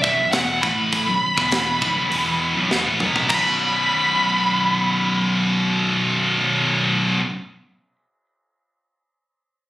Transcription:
0.02 B0 B1 F#2 E5, kick
0.18 B0 B1 F#2
0.32 E1 E2 B2 E3 F#5, snare, open hi-hat
0.62 A1 A2 E3 A3 B5, kick
0.92 kick, open hi-hat
1.07 B0 B1 F#2
1.36 E1 E2 B2 E3, kick
1.52 snare, open hi-hat
1.82 C#1 C#2 G#2, kick
1.95 B0 B1 F#2
2.10 E1 E2 B2 E3, open hi-hat
2.55 B0 B1 F#2
2.71 E1 E2 B2, snare
2.85 A1 A2 E3
3.00 B1 B2 F#3 B3, mid tom
3.16 floor tom
3.29 B0 B1 F#2 B5, kick, crash
3.33 B2

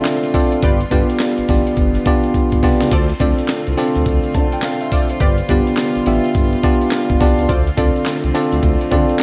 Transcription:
Already playing: D3 A3 C4 D4 F4 A4 D5 E5
0.05 snare, clap, closed hi-hat, tambourine
0.23 closed hi-hat
0.34 C4 D4 F4 A4 C5 D5, kick, open hi-hat, tambourine
0.52 closed hi-hat
0.62 G1 G3 B3 F4 G4 B4 D5, kick, closed hi-hat, tambourine
0.80 closed hi-hat
0.91 G1 B3 D4 F4 G4 B4 D5, kick, closed hi-hat, tambourine
1.10 closed hi-hat
1.20 snare, clap, closed hi-hat, tambourine
1.38 A1, closed hi-hat
1.48 A1 B3 D4 F4 G4 D5, kick, open hi-hat, tambourine
1.67 closed hi-hat
1.77 G1, kick, closed hi-hat, tambourine
1.95 closed hi-hat
2.05 B3 D4 F4 G4 D5, kick, closed hi-hat
2.24 closed hi-hat
2.34 kick, closed hi-hat
2.52 G1, kick, closed hi-hat
2.63 C2 B3 D4 F4 G4 D5, kick, open hi-hat
2.81 C#2, snare, closed hi-hat
2.91 D2 A3 C4 F4 A4 C5 D5, kick, crash, tambourine
3.09 closed hi-hat
3.20 D2 C4 D4 F4 A4 C5 D5, kick, closed hi-hat, tambourine
3.38 closed hi-hat
3.48 snare, clap, closed hi-hat, tambourine
3.67 C2, closed hi-hat
3.77 C4 D4 F4 A4 D5, snare, closed hi-hat, tambourine
3.95 D2, closed hi-hat
4.06 D2, kick, closed hi-hat, tambourine
4.24 closed hi-hat
4.34 D3 A5, kick, closed hi-hat
4.52 G5, closed hi-hat
4.62 F5, snare, clap, closed hi-hat, tambourine
4.81 E5, closed hi-hat
4.91 F4 A4 C5 D5, kick, open hi-hat, tambourine
5.09 C5, closed hi-hat
5.20 G1 G3 B3 F4 G4 B4 D5, kick, closed hi-hat, tambourine
5.38 closed hi-hat
5.49 G1 B3 D4 F4 G4 B4 D5, kick, closed hi-hat, tambourine
5.67 closed hi-hat
5.77 snare, clap, closed hi-hat, tambourine
5.96 A1, closed hi-hat
6.06 A1 B3 D4 F4 G4 E5, closed hi-hat, tambourine
6.24 closed hi-hat
6.35 G1, kick, closed hi-hat, tambourine
6.53 closed hi-hat
6.63 B3 D4 F4 G4 D5, kick, closed hi-hat
6.81 closed hi-hat
6.91 F5, snare, clap, closed hi-hat, tambourine
7.10 G1, kick, closed hi-hat
7.20 C2 B3 D4 F4 G4 D5 A5, kick, open hi-hat, tambourine
7.39 C#2, closed hi-hat
7.49 D2 D3 A3 C4 F4 A4 C5 D5, kick, closed hi-hat, tambourine
7.67 closed hi-hat
7.77 D2 C4 D4 F4 A4 C5 D5, kick, closed hi-hat, tambourine
7.96 closed hi-hat
8.06 snare, clap, closed hi-hat, tambourine
8.24 C2, closed hi-hat
8.34 C4 D4 F4 A4 D5, snare, closed hi-hat, tambourine
8.52 D2, closed hi-hat
8.63 D2, kick, closed hi-hat, tambourine
8.81 closed hi-hat
8.91 D3 C4 D4 F4 A4 D5, kick, closed hi-hat
9.09 closed hi-hat
9.19 clap

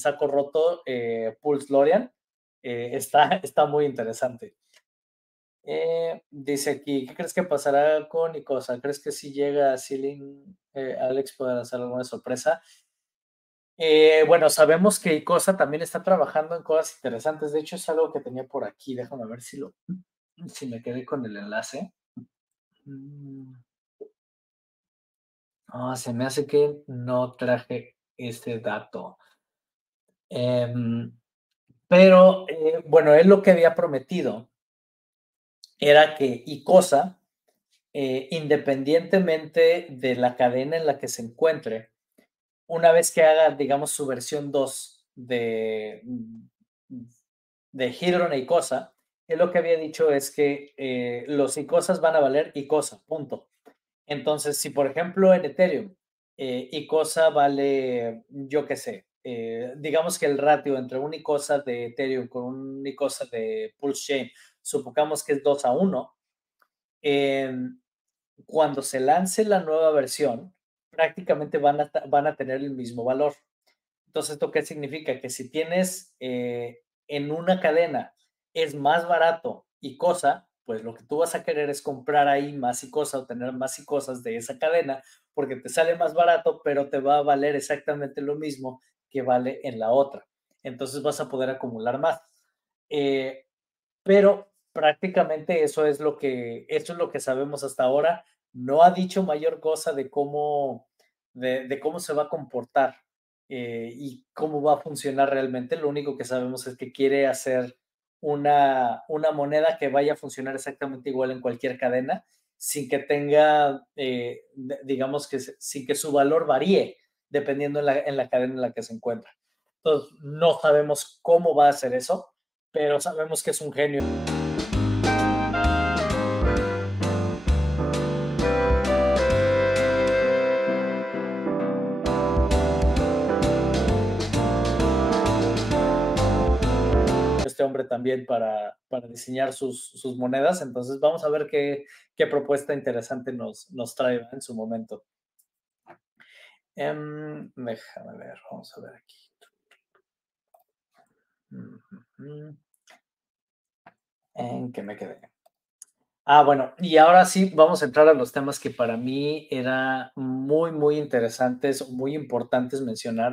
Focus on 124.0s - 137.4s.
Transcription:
Already playing: D#2 D#3 G3 A#3 C#4 F4 G4
124.27 D#3 A#3 C#4 G4, hi-hat pedal, ride
124.57 muted upright bass stroke, snare
124.72 G#1 G#2 G3 C4 D#4, kick, ride
125.03 G#3 A#3 C4 D#4 G5, snare, ride
125.08 D#4 G#4 C5
125.18 G#2 G3 C4 D#4, hi-hat pedal
125.54 D#4 G#4 C5 F5
125.63 D#2 G#2 G3 C4 D#4, kick, ride
125.96 snare
126.00 C4 G4 G#4 D#5
126.09 G#2 G3 C4 D#4 G4 C5, hi-hat pedal, ride
126.14 G#3 D#4
126.41 F3 A3 B3 D4 F4, kick
126.45 G3 D4 B4
126.55 G2 F3 B3 D4, kick, ride
127.00 G2 F3 A3 B3 D4, hi-hat pedal, ride
127.32 muted upright bass stroke
127.46 D2 G2 F3 B3 D4, kick, ride
127.78 F3 A3 B3 D4
127.92 G2 F3 B3 D4, hi-hat pedal, ride
128.38 C2 C3 E3 G3 B3 D4 E4, kick, snare, ride
128.42 G3 C4 B4
128.70 kick
128.83 C3 G3 B3 E4, hi-hat pedal, ride
128.87 B3 G4 D5
129.16 G3 E4 B4 C5, snare, ride
129.30 G1 C3 G3 B3 E4, kick, ride
129.76 C3 G3 B3 E4, hi-hat pedal, ride
130.07 ride
130.21 C3 G3 B3 E4
130.67 C3 G3 B3 E4
131.13 C3 G3 B3 E4
131.46 E3 G3 B3 D4
131.59 C3 G3 B3 E4
132.04 C2 C3 E3 G3 B3 D4 E4, kick, ride
132.37 kick
132.49 D2 C3 E3 G3 B3 D4, kick, hi-hat pedal, ride
132.82 kick, ride
132.95 E2 C3 D3 E3 G3 B3 C4 D4, kick, ride
133.28 G3 C4 D4 E4 B4
133.42 C2 C3 D3 E3 G3 B3 D4, kick, hi-hat pedal, ride
133.73 D3 F3 A3 A#3, snare, ride
133.87 G1 G3 A#3 F4 A4, kick, ride
134.19 snare
134.33 A#1 F3 G3 A3 A#3 D4 F4 A4, kick, hi-hat pedal, ride
134.65 snare, ride
134.78 C2 C3 G3 A#3 D4 E4 A4, kick, ride
135.09 G3 A#3 D4 E4 A4, snare
135.24 A1 C3 A#3 E4 A4, kick, hi-hat pedal, ride
135.41 snare
135.56 snare, ride
135.71 F1 F3 A3 C4 D4 A4, kick, ride
136.16 G1 D3 F3 A3 C4 D4 A4, kick, snare, hi-hat pedal, ride
136.47 muted upright bass stroke, kick
136.58 A1 F3 A3, kick, ride
136.63 D3 F3 A3 B3 C4 D4 A4
136.91 G3 A3 C4 D4 F4, kick
137.07 C2 F3 C4 D4 A4, hi-hat pedal, ride
137.11 C3 D3 F3 A3
137.38 B2 D3 F3 G3, snare, ride

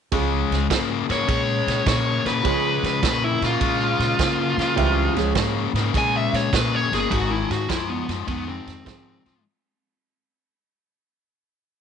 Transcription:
0.12 C#2 C#3 F3 G#3 C#4 F4 G#4, kick, ride
0.51 C#2, snare, ride
0.70 G#2 C#3 A#3, kick, snare, ride
1.09 G#2 C#3 A#3 C#5, snare, ride
1.28 A#2 C#3 G#3, kick, ride
1.67 A#2, snare, ride
1.86 A#2 C#3 A#3 C#5, kick, snare, ride
2.25 A#2 C#3 A#3 B4, snare, ride
2.43 C#3 F3 G#3 C#4 F4 G#4, kick, ride
2.83 C#3 B4, snare, ride
3.03 A#2 C#3 A#3, kick, snare, ride
3.24 E4
3.42 A#2 C#3 A#3 F4, snare, ride
3.61 A#2 C#3 G#3, kick, ride
3.99 A#2, snare, ride
4.19 C#3 A#3, kick, snare, ride
4.57 C#3 A#3, snare, ride
4.76 C#2 C#3 E3 G3 G#3 C4 E4 G4, kick, ride
5.15 C#2 F3 G#3 C#4 F4 G#4, snare, ride
5.35 G#2 C#3 A#3, kick, snare, ride
5.73 G#2 C#3 A#3, snare, ride
5.94 A#2 C#3 G#3 G#5, kick, snare, ride
6.17 E5
6.33 A#2 C#5, snare, ride
6.53 A#2 C#3 A#3 B4, kick, snare, ride
6.75 C#5
6.92 G1 C#3 A#3 G#4, snare, ride
7.11 G#1 G#2 D#3 F#4, kick, ride
7.31 E4
7.50 G#2 F#4, snare, ride
7.69 F#2 G#2 F3 E4, kick, snare, ride
7.89 B3
8.08 F#2 G#2 F3, snare, ride
8.28 F2 G#2 D#3 B3, kick, ride
8.49 C4
8.67 F2, snare, ride
8.85 G#2 D#3 F3 G#3 C4 D#4 G#4, kick, snare, ride
9.25 G#2 F3, snare, ride

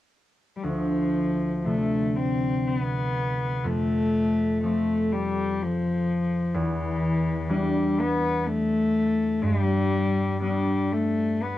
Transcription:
0.56 G3
0.63 D2 F3
1.64 C3 D3 F3 A3
2.16 C4
2.67 B3
3.64 F2 A3
4.63 F3 A3 C4
5.12 G3
5.61 F3
6.54 E2 E3
7.49 E3 G3 D4
8.00 B3
8.46 A3
9.42 G2 G3
10.40 G3 B3 D4
10.92 A3
11.42 B3

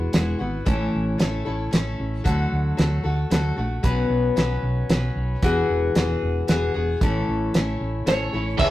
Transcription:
Already playing: G#3 B3 E4 F#4
0.13 E1 G#3 B3 E4 F#4, snare, closed hi-hat
0.38 G#1 B3 E4 F#4
0.65 A1 A2 E3 A3 C#4 E4 A4, kick, closed hi-hat
0.95 A1
1.18 A1 A3 C#4 E4 A4, snare, closed hi-hat
1.45 A1 A3 C#4 E4 A4
1.71 A1 A3 C#4 E4 A4, snare, closed hi-hat
2.00 A1
2.24 D2 D3 F#3 A3 F#4 A4, kick, closed hi-hat
2.52 D2
2.77 D2 F#3 A3 F#4 A4, snare, closed hi-hat
3.04 D2 A3 F#4 A4
3.30 D2 F#3 A3 F#4 A4, snare, closed hi-hat
3.56 A#1 A3 F#4 A4
3.83 B1 B2 F#3 B3 C#4 B4, kick, closed hi-hat
4.10 B1
4.36 B1 F#3 B3 C#4 B4, snare, closed hi-hat
4.63 B1
4.89 B1 F#3 B3 C#4 B4, snare, closed hi-hat
5.16 B1
5.42 E1 E3 B3 F#4 G#4, kick, closed hi-hat
5.69 E1
5.95 E1 E3 B3 F#4 G#4, snare, closed hi-hat
6.22 E1
6.47 E1 E3 B3 F#4 G#4, snare, closed hi-hat
6.74 E1 B3 F#4 G#4
7.01 A1 A2 E3 A3 C#4 E4 A4, kick, closed hi-hat
7.28 A1
7.54 A1 A3 C#4 E4 A4, snare, closed hi-hat
7.81 A1
8.06 A1 A3 C#4 E4 A4 C#5, snare, closed hi-hat
8.33 A1 A3 C#4 E4 A4
8.59 C#2 C#3 E3 G#3 C#4 E4 G#4 E5, kick, crash

